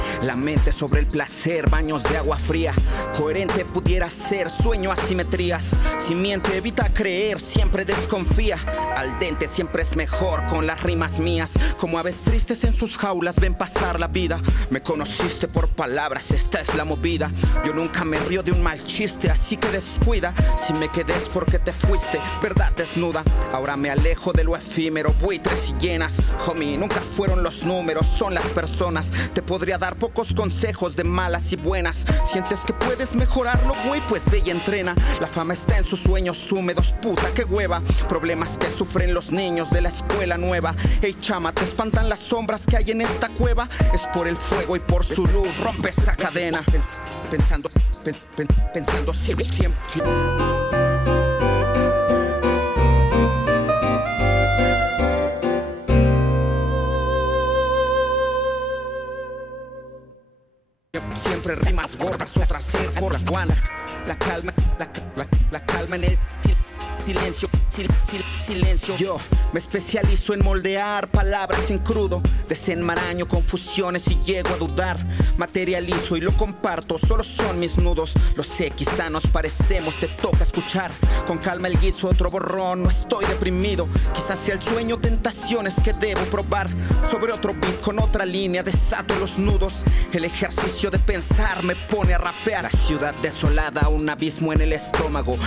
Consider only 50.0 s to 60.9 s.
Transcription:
50.04 upright bass F1, steel-string acoustic guitar F3 C4 D#4 G#4, soprano saxophone B4
50.38 steel-string acoustic guitar F3 C4 D#4 G#4, soprano saxophone C5
50.71 upright bass C2, steel-string acoustic guitar F3 C4 D#4 G#4, soprano saxophone D5
51.06 steel-string acoustic guitar F3 C4 D#4 G#4, soprano saxophone C5
51.40 upright bass G1, steel-string acoustic guitar D3 F3 B3 D4 G4, soprano saxophone B4
51.62 soprano saxophone D5
51.74 steel-string acoustic guitar D3 F3 B3 D4 G4
52.08 upright bass D2, steel-string acoustic guitar D3 F3 B3 D4 G4
52.42 steel-string acoustic guitar D3 F3 B3 D4 G4, soprano saxophone B4
52.76 upright bass C2, steel-string acoustic guitar C3 G3 A#3 D#4 G4, soprano saxophone A#4
53.10 upright bass C2, steel-string acoustic guitar C3 G3 A#3 D#4 G4, soprano saxophone C5
53.46 upright bass A#1, steel-string acoustic guitar C3 G3 A#3 D#4 G4, soprano saxophone D5
53.68 soprano saxophone D#5
53.81 upright bass G#1, steel-string acoustic guitar C3 G3 A#3 D#4 G4
54.06 soprano saxophone F5
54.18 upright bass G1, steel-string acoustic guitar D3 F3 B3 D4 G4
54.57 steel-string acoustic guitar D3 F3 B3 D4 G4
54.98 upright bass D2, steel-string acoustic guitar D3 F3 B3 D4 G4
55.42 steel-string acoustic guitar D3 F3 B3 D4 G4
55.88 upright bass C2, steel-string acoustic guitar C3 G3 A#3 D#4 G4, soprano saxophone C5

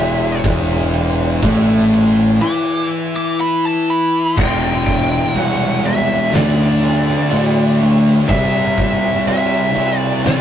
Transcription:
Already playing: fingered electric bass E1, distorted electric guitar E2 E3, lead electric guitar E5
0.44 fingered electric bass E1, distorted electric guitar E2 E3, kick, crash
0.94 crash
1.43 fingered electric bass A1, distorted electric guitar A2 A3, kick, crash
1.92 crash
2.41 distorted electric guitar E3 E4, lead electric guitar D6
3.16 lead electric guitar D6
3.41 lead electric guitar B5
3.65 lead electric guitar A5
3.90 lead electric guitar B5
4.37 fingered electric bass E1, distorted electric guitar E2 B2 E3, lead electric guitar G5, kick, crash
4.86 kick, crash
5.35 fingered electric bass C2, lead electric guitar F#5, crash
5.84 distorted electric guitar E2 B2 E3, lead electric guitar E5, crash
6.33 fingered electric bass D2, distorted electric guitar D3 A3 D4, lead electric guitar D5, snare, crash
6.82 crash
7.09 snare
7.31 fingered electric bass A2, crash
7.80 distorted electric guitar D3 A3 D4, crash
8.29 fingered electric bass C2, distorted electric guitar C3 G3 C4, lead electric guitar E5, kick, crash
8.78 kick, crash
9.27 fingered electric bass C2, lead electric guitar E5, crash
9.76 fingered electric bass C2, distorted electric guitar C3 G3 C4, crash
9.98 lead electric guitar D5
10.24 fingered electric bass C2, lead electric guitar D5, snare, crash

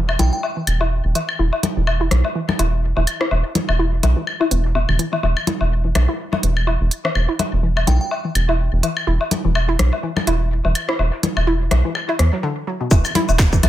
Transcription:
Already playing: analog synth bass E1, downlifter
0.09 high woodblock, low woodblock
0.19 analog synth bass B1, synth arpeggio sound E4, synth bell G5, closed hi-hat, low conga
0.33 synth bell G5
0.43 low woodblock
0.57 synth arpeggio sound E3
0.67 analog synth bass E1, closed hi-hat, high woodblock
0.80 synth arpeggio sound E4, snare, low woodblock
0.91 closed hi-hat
1.05 analog synth bass E1
1.15 synth arpeggio sound E3, closed hi-hat, low woodblock
1.29 high woodblock
1.39 analog synth bass E1, synth arpeggio sound E4, closed hi-hat
1.53 low woodblock
1.63 closed hi-hat, low conga
1.77 analog synth bass E1, synth arpeggio sound E3
1.87 closed hi-hat, high woodblock, low woodblock
2.01 synth arpeggio sound E4
2.11 analog synth bass B1, cross-stick, closed hi-hat, low conga
2.25 low woodblock
2.35 synth arpeggio sound E3, closed hi-hat
2.49 snare, low conga, high woodblock
2.59 analog synth bass E1, synth arpeggio sound E4, closed hi-hat, low woodblock
2.84 closed hi-hat
2.97 analog synth bass E1, synth arpeggio sound E3, low woodblock
3.07 closed hi-hat, high woodblock
3.21 synth arpeggio sound E4, cross-stick
3.31 analog synth bass E1, low woodblock
3.45 snare
3.55 synth arpeggio sound E3, closed hi-hat, low conga
3.69 analog synth bass E1, high woodblock, low woodblock
3.79 synth arpeggio sound E4, closed hi-hat
3.93 closed hi-hat
4.03 analog synth bass B1, closed hi-hat, low conga, low woodblock
4.17 synth arpeggio sound E3
4.27 closed hi-hat, high woodblock
4.41 synth arpeggio sound E4, low woodblock
4.51 analog synth bass E1, synth arpeggio sound B3, closed hi-hat
4.65 snare
4.74 synth arpeggio sound B2, closed hi-hat, low woodblock
4.89 analog synth bass E1, synth arpeggio sound D3, high woodblock
4.99 synth arpeggio sound E3, closed hi-hat
5.13 synth arpeggio sound E3, low woodblock
5.23 analog synth bass E1, synth arpeggio sound E3, closed hi-hat, low woodblock
5.37 high woodblock
5.47 synth arpeggio sound E4, closed hi-hat, low conga
5.61 analog synth bass E1, low woodblock
5.72 closed hi-hat
5.85 synth arpeggio sound E3
5.95 analog synth bass B1, cross-stick, closed hi-hat, low conga, high woodblock, low woodblock
6.09 synth arpeggio sound E4
6.20 closed hi-hat
6.33 snare, low conga, low woodblock
6.43 analog synth bass E1, synth arpeggio sound E3, closed hi-hat, open hi-hat
6.57 high woodblock
6.67 synth arpeggio sound E4, closed hi-hat, low woodblock
6.81 analog synth bass E1, closed hi-hat
6.91 closed hi-hat
7.05 synth arpeggio sound E3, cross-stick, low woodblock
7.15 analog synth bass E1, closed hi-hat, high woodblock
7.29 synth arpeggio sound E4, snare
7.39 closed hi-hat, low conga, low woodblock
7.53 analog synth bass E1
7.63 synth arpeggio sound E3, closed hi-hat
7.77 high woodblock, low woodblock
7.87 analog synth bass B1, synth arpeggio sound E4, synth bell G5, closed hi-hat, low conga
8.01 synth bell G5
8.11 closed hi-hat, low woodblock
8.25 synth arpeggio sound E3
8.35 analog synth bass E1, closed hi-hat, high woodblock
8.49 synth arpeggio sound E4, snare, low woodblock
8.58 closed hi-hat
8.73 analog synth bass E1
8.83 synth arpeggio sound E3, closed hi-hat, low woodblock
8.97 high woodblock
9.07 analog synth bass E1, synth arpeggio sound E4, closed hi-hat
9.21 low woodblock
9.31 closed hi-hat, low conga
9.45 analog synth bass E1, synth arpeggio sound E3
9.55 closed hi-hat, high woodblock, low woodblock
9.69 synth arpeggio sound E4
9.79 analog synth bass B1, cross-stick, closed hi-hat, low conga
9.93 low woodblock
10.03 synth arpeggio sound E3, closed hi-hat
10.17 snare, low conga, high woodblock
10.27 analog synth bass E1, synth arpeggio sound E4, closed hi-hat, low woodblock
10.51 closed hi-hat
10.64 analog synth bass E1, synth arpeggio sound E3, closed hi-hat, low woodblock
10.75 closed hi-hat, high woodblock
10.89 synth arpeggio sound E4, cross-stick
10.99 analog synth bass E1, closed hi-hat, low woodblock
11.12 snare
11.23 synth arpeggio sound E3, closed hi-hat, low conga
11.37 analog synth bass E1, high woodblock, low woodblock
11.47 synth arpeggio sound E4, closed hi-hat
11.61 closed hi-hat
11.71 analog synth bass B1, cross-stick, closed hi-hat, low conga, low woodblock
11.85 synth arpeggio sound E3
11.95 snare, closed hi-hat, high woodblock
12.09 synth arpeggio sound E4, low woodblock
12.19 analog synth bass E2, synth arpeggio sound E3, cross-stick, snare, closed hi-hat
12.32 synth arpeggio sound F#3, snare, closed hi-hat
12.43 synth arpeggio sound D3
12.67 synth arpeggio sound F#3
12.81 synth arpeggio sound B2
12.91 analog synth bass E1, synth arpeggio sound E3, kick, closed hi-hat, low woodblock, shaker
13.05 high woodblock, shaker
13.15 synth arpeggio sound E4, closed hi-hat, low conga
13.29 analog synth bass E1, low woodblock, shaker
13.38 kick, snare, clap, closed hi-hat, shaker
13.53 synth arpeggio sound E3, kick, shaker
13.63 analog synth bass B1, closed hi-hat, low conga, high woodblock, low woodblock

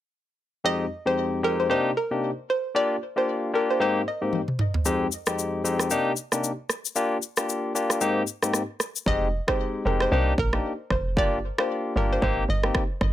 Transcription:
0.64 tine electric piano F2 G#3 C4 D#4 G4, synth pluck D#5
1.05 tine electric piano F2 G#3 C4 D#4 G4, synth pluck C5
1.43 tine electric piano F2 G#3 C4 D#4 G4, synth pluck A#4
1.60 synth pluck C5
1.69 tine electric piano C3 A#3 D4 D#4 G4, synth pluck C5
1.97 synth pluck A#4
2.11 tine electric piano C3 A#3 D4 D#4 G4
2.50 synth pluck C5
2.74 tine electric piano A#3 D4 F4 G4, synth pluck D5
3.16 tine electric piano A#3 D4 F4 G4, synth pluck C5
3.53 tine electric piano A#3 D4 F4 G4, synth pluck A#4
3.70 synth pluck C5
3.80 tine electric piano G#2 A#3 C4 D#4 G4, synth pluck C5
4.08 synth pluck D#5
4.21 tine electric piano G#2 A#3 C4 D#4 G4
4.33 high tom
4.48 mid tom
4.59 mid tom
4.74 floor tom
4.85 tine electric piano F2 G#3 C4 D#4 G4, shaker
5.12 shaker
5.27 tine electric piano F2 G#3 C4 D#4 G4, cross-stick, shaker
5.39 shaker
5.64 tine electric piano F2 G#3 C4 D#4 G4, shaker
5.79 cross-stick, shaker
5.90 tine electric piano C3 A#3 D4 D#4 G4, shaker
6.16 shaker
6.32 tine electric piano C3 A#3 D4 D#4 G4, cross-stick, shaker
6.44 shaker
6.70 cross-stick, shaker
6.85 shaker
6.96 tine electric piano A#3 D4 F4 G4, shaker
7.22 shaker
7.37 tine electric piano A#3 D4 F4 G4, cross-stick, shaker
7.49 shaker
7.75 tine electric piano A#3 D4 F4 G4, shaker
7.90 cross-stick, shaker
8.01 tine electric piano G#2 A#3 C4 D#4 G4, shaker
8.27 shaker
8.42 tine electric piano G#2 A#3 C4 D#4 G4, cross-stick, shaker
8.53 cross-stick, shaker
8.80 cross-stick, shaker
8.96 shaker
9.06 log drum bass F1, tine electric piano G#3 C4 D#4 G4, synth pluck D#5, kick
9.48 tine electric piano G#3 C4 D#4 G4, synth pluck C5, kick, cross-stick
9.85 log drum bass F1, tine electric piano G#3 C4 D#4 G4, synth pluck A#4
10.00 synth pluck C5, cross-stick
10.11 log drum bass C2, tine electric piano A#3 D4 D#4 G4, synth pluck C5
10.38 log drum bass A#1, synth pluck A#4, kick
10.53 tine electric piano A#3 D4 D#4 G4, cross-stick
10.90 log drum bass F1, synth pluck C5, kick, cross-stick
11.17 log drum bass G1, tine electric piano A#3 D4 F4 G4, synth pluck D5, kick
11.58 tine electric piano A#3 D4 F4 G4, synth pluck C5, cross-stick
11.96 log drum bass G1, tine electric piano A#3 D4 F4 G4, synth pluck A#4
12.13 synth pluck C5
12.22 log drum bass G#1, tine electric piano A#3 C4 D#4 G4, synth pluck C5, kick
12.49 log drum bass G1, synth pluck D#5
12.63 tine electric piano A#3 C4 D#4 G4, cross-stick
12.75 kick, cross-stick
13.01 log drum bass G1, kick, cross-stick

